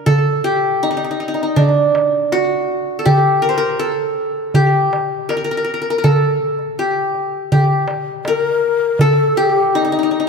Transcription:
Already playing: qanun A#4
0.06 qanun A4, darbuka dum
0.44 qanun G4
0.63 darbuka ka
0.83 qanun D#4
0.91 qanun D#4
0.97 qanun D#4
1.04 qanun D#4
1.11 qanun D#4
1.20 qanun D#4
1.28 qanun D#4
1.34 qanun D#4
1.43 qanun D#4
1.56 qanun D4, darbuka dum
1.76 darbuka ka
1.95 darbuka tek
2.32 qanun F#4, darbuka tek
2.99 qanun A4
3.05 qanun G4, darbuka dum
3.42 qanun A#4
3.49 qanun C5
3.58 qanun A#4
3.63 darbuka ka
3.79 qanun A4
4.54 qanun G4, darbuka dum
4.93 darbuka tek
5.29 qanun A#4, darbuka tek
5.37 qanun A#4
5.44 qanun A#4
5.51 qanun A#4
5.57 qanun A#4
5.64 qanun A#4
5.74 qanun A#4
5.82 qanun A#4
5.90 qanun A#4
5.98 qanun A#4
6.04 qanun A4, darbuka dum
6.59 darbuka ka
6.78 qanun G4, darbuka ka
7.15 darbuka ka
7.52 qanun G4, darbuka dum
7.69 darbuka ka
7.88 darbuka tek
8.07 darbuka ka
8.25 ney A4, qanun A#4, darbuka tek
8.37 ney A#4
8.44 darbuka ka
8.99 qanun A4, ney A#4, darbuka dum
9.03 ney A4
9.36 ney G4, qanun G4
9.56 darbuka ka
9.75 ney D#4, qanun D#4
9.85 qanun D#4
9.92 qanun D#4
9.99 qanun D#4
10.03 qanun D#4
10.11 qanun D#4
10.20 qanun D#4

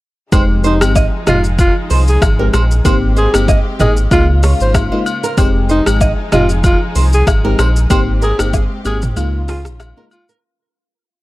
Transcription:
0.32 sub bass F1, string section F3 G#3 D#4, fm electric piano G#3 C4 D#4 G4, nylon-string guitar C5, kick, high agogo, shaker
0.64 alto saxophone D#4, nylon-string guitar C5, shaker
0.81 sub bass G#1, fm electric piano G#3 C4 D#4 G4, cross-stick, high agogo, shaker
0.95 nylon-string guitar D#5, kick, low woodblock, shaker
1.27 sub bass F1, fm electric piano G#3 C4 D#4 G4, alto saxophone F4, nylon-string guitar D#5, cross-stick, mid tom, high agogo, shaker
1.44 shaker
1.59 alto saxophone F4, kick, high agogo, shaker
1.90 sub bass C2, nylon-string guitar C5, open hi-hat, shaker
2.08 alto saxophone G#4, shaker
2.22 sub bass G#1, kick, cross-stick, high agogo, low woodblock, shaker
2.39 fm electric piano G#3 C4 D#4 G4, nylon-string guitar A#4
2.53 sub bass A#1, nylon-string guitar C5, cross-stick, high agogo, shaker
2.71 shaker
2.85 sub bass G#1, string section G#3 C4 G4, fm electric piano A#3 C4 D#4 G4, nylon-string guitar C5, kick, high agogo, shaker
3.17 alto saxophone G#4, nylon-string guitar C5, shaker
3.34 sub bass G1, fm electric piano A#3 C4 D#4 G4, cross-stick, high agogo, shaker
3.48 nylon-string guitar D#5, kick, low woodblock, shaker
3.79 sub bass G#1, fm electric piano A#3 C4 D#4 G4, alto saxophone G#4, nylon-string guitar D#5, mid tom, high agogo, shaker
3.97 shaker
4.11 sub bass C#2, string section C#3 A#3 F4, fm electric piano G#3 A#3 D#4 F4, alto saxophone F4, kick, high agogo, shaker
4.43 nylon-string guitar C#5, cross-stick, open hi-hat, shaker
4.60 sub bass G#1, alto saxophone C5, shaker
4.74 kick, cross-stick, high agogo, low woodblock, shaker
4.92 fm electric piano G#3 A#3 D#4 F4, nylon-string guitar C5
5.06 high agogo, shaker
5.24 nylon-string guitar A#4, shaker
5.37 sub bass F1, string section F3 G#3 D#4, fm electric piano G#3 C4 D#4 G4, nylon-string guitar C5, kick, high agogo, shaker
5.69 alto saxophone D#4, nylon-string guitar C5, shaker
5.86 sub bass G#1, fm electric piano G#3 C4 D#4 G4, cross-stick, high agogo, shaker
6.01 nylon-string guitar D#5, kick, low woodblock, shaker
6.32 sub bass F1, fm electric piano G#3 C4 D#4 G4, alto saxophone F4, nylon-string guitar D#5, cross-stick, mid tom, high agogo, shaker
6.49 shaker
6.64 alto saxophone F4, kick, high agogo, shaker
6.95 sub bass C2, nylon-string guitar C5, open hi-hat, shaker
7.13 alto saxophone G#4, shaker
7.27 sub bass G#1, kick, cross-stick, high agogo, low woodblock, shaker
7.44 fm electric piano G#3 C4 D#4 G4, nylon-string guitar A#4
7.59 sub bass A#1, nylon-string guitar C5, cross-stick, high agogo, shaker
7.76 shaker
7.90 sub bass G#1, string section G#3 C4 G4, fm electric piano A#3 C4 D#4 G4, nylon-string guitar C5, kick, high agogo, shaker
8.22 alto saxophone G#4, nylon-string guitar A#4, shaker
8.39 sub bass G1, fm electric piano A#3 C4 D#4 G4, cross-stick, high agogo, shaker
8.53 nylon-string guitar G#4, kick, low woodblock, shaker
8.85 sub bass G#1, fm electric piano A#3 C4 D#4 G4, nylon-string guitar G4, alto saxophone G#4, high agogo, shaker
9.02 mid tom, shaker
9.16 sub bass C#2, string section C#3 A#3 F4, fm electric piano G#3 A#3 D#4 F4, high agogo, shaker
9.48 alto saxophone F4, nylon-string guitar G#4, cross-stick, open hi-hat, shaker
9.65 sub bass A#1, cross-stick, shaker
9.80 cross-stick, high agogo, low woodblock, shaker
9.97 fm electric piano G#3 A#3 D#4 F4, nylon-string guitar A#4
10.11 alto saxophone F4, high agogo, shaker
10.29 nylon-string guitar A#4, shaker

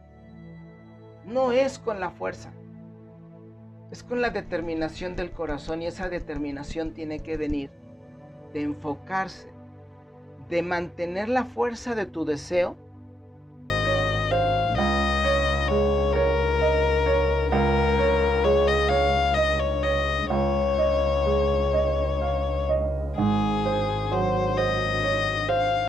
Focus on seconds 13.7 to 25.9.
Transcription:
Already playing: double bass G#1, upright piano G#2 G#3 C5, violin D#5
13.85 upright piano C#5
14.31 upright piano C5, violin F5
14.77 double bass C#2, upright piano C#2, violin D#5
15.24 upright piano C#5
15.68 upright piano G#3, violin C#5
16.13 violin A#4, upright piano C#5
16.62 upright piano D#5
17.06 upright piano C#5
17.51 upright piano C#2, violin A#4
17.98 upright piano C#5
18.44 upright piano G#3, violin C#5
18.67 violin D#5
18.89 upright piano C#5, violin F5
19.34 violin D#5, upright piano D#5
19.60 violin C#5
19.83 upright piano C#5, violin D#5
20.30 upright piano C#2, double bass C#2, violin C#5
20.78 upright piano D#5
21.26 upright piano G#3
21.73 upright piano D#5
22.22 upright piano F5
22.69 upright piano D#5
23.17 double bass G#1, upright piano G#2, violin G#4
23.66 upright piano C5
24.12 upright piano F#3, violin C5
24.58 upright piano C5, violin D#5
25.03 upright piano C#5
25.48 upright piano C5, violin F5

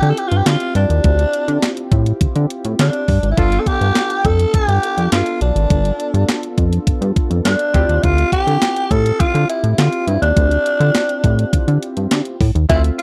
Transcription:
Already playing: analog polysynth C4 E4 F4 G4, tenor saxophone G4
0.02 analog synth bass D3, closed hi-hat
0.10 tenor saxophone A4
0.17 tenor saxophone G4, closed hi-hat
0.28 analog synth bass G2, tenor saxophone F4, closed hi-hat
0.37 tenor saxophone G4
0.46 analog synth bass D3, tenor saxophone F4, snare, clap, closed hi-hat
0.60 closed hi-hat
0.75 analog synth bass G2, tenor saxophone D4, closed hi-hat
0.90 analog synth bass D#2, closed hi-hat
1.04 analog synth bass D2, kick, closed hi-hat
1.19 closed hi-hat
1.33 closed hi-hat
1.48 analog synth bass D3, closed hi-hat
1.62 snare, clap, closed hi-hat
1.77 closed hi-hat
1.92 analog synth bass A2, kick, closed hi-hat
2.06 closed hi-hat
2.21 analog synth bass D3, kick, closed hi-hat
2.36 analog synth bass D3, closed hi-hat
2.50 closed hi-hat
2.65 analog synth bass A2, closed hi-hat
2.79 analog synth bass D3, tenor saxophone D4, snare, clap, closed hi-hat
2.93 closed hi-hat
3.08 analog synth bass G2, kick, open hi-hat
3.23 analog synth bass G#1, closed hi-hat
3.31 tenor saxophone E4
3.37 analog synth bass G1, analog polysynth B3 D4 F4 A4, tenor saxophone F4, kick, closed hi-hat
3.52 closed hi-hat
3.60 tenor saxophone A4
3.66 tenor saxophone G4, kick, closed hi-hat
3.81 analog synth bass G2, closed hi-hat
3.95 snare, clap, closed hi-hat
4.10 closed hi-hat
4.25 analog synth bass F2, tenor saxophone A4, kick, closed hi-hat
4.39 closed hi-hat
4.54 analog synth bass G2, tenor saxophone G4, kick, closed hi-hat
4.68 analog synth bass G2, closed hi-hat
4.83 closed hi-hat
4.97 analog synth bass F2, closed hi-hat
5.12 analog synth bass G2, tenor saxophone F4, snare, clap, closed hi-hat
5.26 closed hi-hat
5.41 analog synth bass B1, tenor saxophone D4, closed hi-hat
5.56 analog synth bass G#1, closed hi-hat
5.70 analog synth bass G1, kick, closed hi-hat
5.85 closed hi-hat
6.00 closed hi-hat
6.14 analog synth bass G2, closed hi-hat
6.29 snare, clap, closed hi-hat
6.43 closed hi-hat
6.58 analog synth bass F2, kick, closed hi-hat
6.73 closed hi-hat
6.87 analog synth bass G2, kick, closed hi-hat
7.01 analog synth bass G2, closed hi-hat
7.16 kick, closed hi-hat
7.30 analog synth bass F2, closed hi-hat
7.45 analog synth bass G2, tenor saxophone D4, snare, clap, closed hi-hat
7.59 closed hi-hat
7.73 analog synth bass D2, analog polysynth C4 E4 F4 G4, kick, closed hi-hat
7.89 analog synth bass D#2, closed hi-hat
8.03 analog synth bass D2, tenor saxophone F4, kick, closed hi-hat
8.18 closed hi-hat
8.32 tenor saxophone G4, kick, closed hi-hat
8.47 analog synth bass D3, closed hi-hat
8.62 snare, clap, closed hi-hat
8.76 closed hi-hat
8.91 analog synth bass A2, tenor saxophone A4, kick, closed hi-hat
9.06 closed hi-hat
9.20 analog synth bass D3, tenor saxophone F4, kick, closed hi-hat
9.34 analog synth bass D3, closed hi-hat
9.49 tenor saxophone E4, closed hi-hat
9.64 analog synth bass A2, closed hi-hat
9.72 tenor saxophone E4
9.78 analog synth bass D3, tenor saxophone F4, snare, clap, closed hi-hat
9.93 closed hi-hat
10.07 analog synth bass G2, tenor saxophone E4, closed hi-hat
10.22 analog synth bass D#2, tenor saxophone D4, closed hi-hat
10.37 analog synth bass D2, kick, closed hi-hat
10.51 closed hi-hat
10.66 closed hi-hat
10.80 analog synth bass D3, closed hi-hat
10.95 snare, clap, closed hi-hat
11.09 closed hi-hat
11.24 analog synth bass A2, kick, closed hi-hat
11.39 closed hi-hat
11.53 analog synth bass D3, kick, closed hi-hat
11.68 analog synth bass D3, closed hi-hat
11.83 closed hi-hat
11.97 analog synth bass G2, closed hi-hat
12.11 analog synth bass D3, snare, clap, closed hi-hat
12.25 closed hi-hat
12.41 analog synth bass A2, kick, open hi-hat
12.55 analog synth bass D#2, closed hi-hat
12.69 analog synth bass D2, analog polysynth A3 C4 F4 E5, tenor saxophone E4, kick, closed hi-hat
12.84 closed hi-hat
12.99 tenor saxophone F4, closed hi-hat

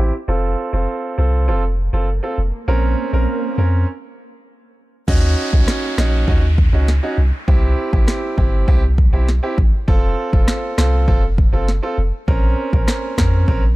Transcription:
Already playing: grand piano C4, downlifter
0.00 sub bass A1, grand piano E4 G4
0.28 sub bass F1, grand piano C4 F4 A4, swell
0.73 sub bass F1, grand piano C4 F4 A4
1.18 sub bass C2, grand piano C4 F4 A4
1.48 sub bass F1, grand piano C4 F4 A4
1.93 sub bass F#1, grand piano C4 F4 A4
2.23 grand piano C4 F4 A4
2.38 sub bass F1
2.68 sub bass A#1, grand piano C4 C#4 A#4
3.13 sub bass A#1, grand piano C4 C#4 A#4
3.58 sub bass F2, grand piano C4 C#4 A#4
5.08 sub bass D#2, grand piano C#4 D#4 F#4, kick, crash, downlifter
5.53 sub bass C2, grand piano C#4, kick
5.68 cross-stick, snare
5.98 sub bass A#1, grand piano C#4 D#4 F#4, cross-stick, snare
6.28 sub bass D#2, grand piano C#4 D#4 F#4, kick
6.58 kick
6.73 sub bass C#2, grand piano C#4 D#4 F#4
6.88 snare
7.03 grand piano C#4 D#4 F#4
7.18 sub bass C2
7.48 sub bass C2, grand piano C4 E4 G4, kick
7.93 sub bass A1, grand piano C4 E4 G4, kick
8.08 cross-stick, snare
8.37 sub bass G1, grand piano C4 E4 G4, kick
8.68 sub bass C2, grand piano C4 E4 G4, kick
8.98 kick
9.13 sub bass B1, grand piano C4 E4 G4
9.29 snare
9.43 grand piano C4 E4 G4
9.58 sub bass A1, kick
9.88 sub bass F1, grand piano C4 F4 A4, kick
10.33 sub bass F1, grand piano C4 F4 A4, kick
10.48 cross-stick, snare
10.78 sub bass C2, grand piano C4 F4 A4, cross-stick, snare
11.08 sub bass F1, grand piano C4 F4 A4, kick
11.38 kick
11.53 sub bass F#1, grand piano C4 F4 A4
11.68 snare
11.83 grand piano C4 F4 A4
11.98 sub bass F1
12.28 sub bass A#1, grand piano C4 C#4 A#4, kick
12.73 sub bass A#1, grand piano C4 C#4 A#4, kick
12.88 cross-stick, snare
13.18 sub bass F2, grand piano C4 C#4 A#4, kick, cross-stick, snare
13.48 sub bass A#1, grand piano C4 C#4 A#4, kick

